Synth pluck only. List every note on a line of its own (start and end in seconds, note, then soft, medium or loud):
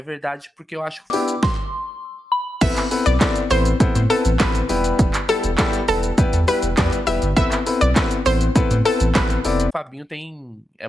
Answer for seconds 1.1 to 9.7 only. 2.61 2.83 E5 loud
3.06 3.28 D5 medium
3.51 3.62 C5 medium
4.10 4.21 A4 medium
4.40 4.82 B4 medium
5.29 5.40 A4 medium
5.88 5.99 A4 medium
6.48 6.70 B4 medium
6.77 6.88 D5 medium
7.07 7.18 E5 medium
7.36 7.59 E5 loud
7.81 8.03 D5 medium
8.26 8.37 C5 medium
8.85 8.96 A4 medium
9.15 9.57 B4 medium